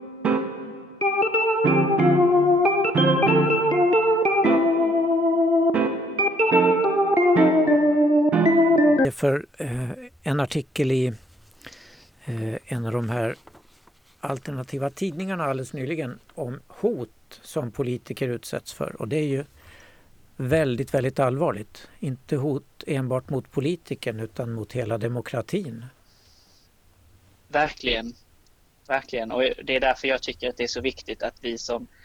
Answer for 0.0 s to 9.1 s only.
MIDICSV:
0, 0, Header, 1, 3, 480
1, 0, Start_track
1, 0, Key_signature, 0, "minor"
1, 0, Tempo, 323799
1, 56, Time_signature, 4, 2, 24, 8
1, 13416, End_track
2, 0, Start_track
2, 0, Title_t, "Tonewheel organ"
2, 0, Program_c, 0, 16
2, 1498, Note_on_c, 0, 67, 71
2, 1799, Note_off_c, 0, 67, 0
2, 1811, Note_on_c, 0, 69, 79
2, 1888, Note_off_c, 0, 69, 0
2, 1988, Note_on_c, 0, 69, 79
2, 2471, Note_off_c, 0, 69, 0
2, 2480, Note_on_c, 0, 67, 80
2, 2957, Note_off_c, 0, 67, 0
2, 2958, Note_on_c, 0, 65, 85
2, 3929, Note_off_c, 0, 65, 0
2, 3933, Note_on_c, 0, 67, 84
2, 4214, Note_off_c, 0, 67, 0
2, 4218, Note_on_c, 0, 69, 80
2, 4292, Note_off_c, 0, 69, 0
2, 4410, Note_on_c, 0, 72, 93
2, 4778, Note_off_c, 0, 72, 0
2, 4780, Note_on_c, 0, 67, 66
2, 4842, Note_off_c, 0, 67, 0
2, 4862, Note_on_c, 0, 69, 94
2, 5173, Note_off_c, 0, 69, 0
2, 5191, Note_on_c, 0, 69, 80
2, 5505, Note_on_c, 0, 65, 73
2, 5506, Note_off_c, 0, 69, 0
2, 5823, Note_off_c, 0, 65, 0
2, 5825, Note_on_c, 0, 69, 88
2, 6261, Note_off_c, 0, 69, 0
2, 6304, Note_on_c, 0, 67, 84
2, 6570, Note_off_c, 0, 67, 0
2, 6583, Note_on_c, 0, 64, 74
2, 8443, Note_off_c, 0, 64, 0
2, 9171, Note_on_c, 0, 67, 89
2, 9304, Note_off_c, 0, 67, 0
2, 9478, Note_on_c, 0, 69, 89
2, 9642, Note_off_c, 0, 69, 0
2, 9671, Note_on_c, 0, 69, 96
2, 10142, Note_on_c, 0, 67, 89
2, 10154, Note_off_c, 0, 69, 0
2, 10582, Note_off_c, 0, 67, 0
2, 10626, Note_on_c, 0, 65, 88
2, 10923, Note_off_c, 0, 65, 0
2, 10925, Note_on_c, 0, 63, 91
2, 11364, Note_off_c, 0, 63, 0
2, 11376, Note_on_c, 0, 62, 82
2, 12285, Note_off_c, 0, 62, 0
2, 12537, Note_on_c, 0, 64, 89
2, 12983, Note_off_c, 0, 64, 0
2, 13012, Note_on_c, 0, 62, 81
2, 13290, Note_off_c, 0, 62, 0
2, 13320, Note_on_c, 0, 60, 82
2, 13416, Note_off_c, 0, 60, 0
2, 13416, End_track
3, 0, Start_track
3, 0, Title_t, "Hollow-body jazz guitar"
3, 0, Program_c, 1, 26
3, 366, Note_on_c, 1, 57, 60
3, 373, Note_on_c, 1, 67, 63
3, 374, Note_on_c, 1, 60, 69
3, 383, Note_on_c, 1, 71, 68
3, 523, Note_off_c, 1, 57, 0
3, 527, Note_off_c, 1, 60, 0
3, 527, Note_off_c, 1, 67, 0
3, 532, Note_off_c, 1, 71, 0
3, 2434, Note_on_c, 1, 50, 46
3, 2445, Note_on_c, 1, 53, 51
3, 2453, Note_on_c, 1, 60, 54
3, 2456, Note_on_c, 1, 64, 51
3, 2707, Note_off_c, 1, 50, 0
3, 2713, Note_off_c, 1, 53, 0
3, 2717, Note_off_c, 1, 60, 0
3, 2718, Note_off_c, 1, 64, 0
3, 2934, Note_on_c, 1, 50, 49
3, 2941, Note_on_c, 1, 53, 50
3, 2943, Note_on_c, 1, 60, 51
3, 2943, Note_on_c, 1, 64, 56
3, 3197, Note_off_c, 1, 50, 0
3, 3200, Note_off_c, 1, 53, 0
3, 3201, Note_off_c, 1, 60, 0
3, 3202, Note_off_c, 1, 64, 0
3, 4370, Note_on_c, 1, 50, 52
3, 4374, Note_on_c, 1, 53, 53
3, 4381, Note_on_c, 1, 60, 55
3, 4385, Note_on_c, 1, 64, 55
3, 4634, Note_off_c, 1, 50, 0
3, 4635, Note_off_c, 1, 53, 0
3, 4639, Note_off_c, 1, 60, 0
3, 4641, Note_off_c, 1, 64, 0
3, 4831, Note_on_c, 1, 50, 43
3, 4839, Note_on_c, 1, 53, 50
3, 4842, Note_on_c, 1, 64, 51
3, 4843, Note_on_c, 1, 60, 48
3, 5104, Note_off_c, 1, 50, 0
3, 5108, Note_off_c, 1, 53, 0
3, 5110, Note_off_c, 1, 60, 0
3, 5110, Note_off_c, 1, 64, 0
3, 6591, Note_on_c, 1, 57, 58
3, 6597, Note_on_c, 1, 60, 60
3, 6606, Note_on_c, 1, 67, 62
3, 6610, Note_on_c, 1, 71, 71
3, 6750, Note_off_c, 1, 57, 0
3, 6753, Note_off_c, 1, 60, 0
3, 6758, Note_off_c, 1, 67, 0
3, 6760, Note_off_c, 1, 71, 0
3, 8510, Note_on_c, 1, 57, 57
3, 8515, Note_on_c, 1, 60, 58
3, 8526, Note_on_c, 1, 67, 60
3, 8530, Note_on_c, 1, 71, 66
3, 8671, Note_off_c, 1, 57, 0
3, 8673, Note_off_c, 1, 60, 0
3, 8679, Note_off_c, 1, 67, 0
3, 8681, Note_off_c, 1, 71, 0
3, 9654, Note_on_c, 1, 53, 49
3, 9661, Note_on_c, 1, 60, 49
3, 9668, Note_on_c, 1, 63, 54
3, 9675, Note_on_c, 1, 69, 53
3, 9918, Note_off_c, 1, 53, 0
3, 9921, Note_off_c, 1, 60, 0
3, 9924, Note_off_c, 1, 63, 0
3, 9928, Note_off_c, 1, 69, 0
3, 10904, Note_on_c, 1, 53, 57
3, 10915, Note_on_c, 1, 60, 64
3, 10919, Note_on_c, 1, 63, 63
3, 10922, Note_on_c, 1, 69, 66
3, 11070, Note_off_c, 1, 53, 0
3, 11075, Note_off_c, 1, 60, 0
3, 11078, Note_off_c, 1, 63, 0
3, 11079, Note_off_c, 1, 69, 0
3, 12338, Note_on_c, 1, 52, 61
3, 12342, Note_on_c, 1, 56, 60
3, 12346, Note_on_c, 1, 62, 71
3, 12353, Note_on_c, 1, 65, 68
3, 12509, Note_off_c, 1, 52, 0
3, 12511, Note_off_c, 1, 56, 0
3, 12513, Note_off_c, 1, 62, 0
3, 12517, Note_off_c, 1, 65, 0
3, 13416, End_track
0, 0, End_of_file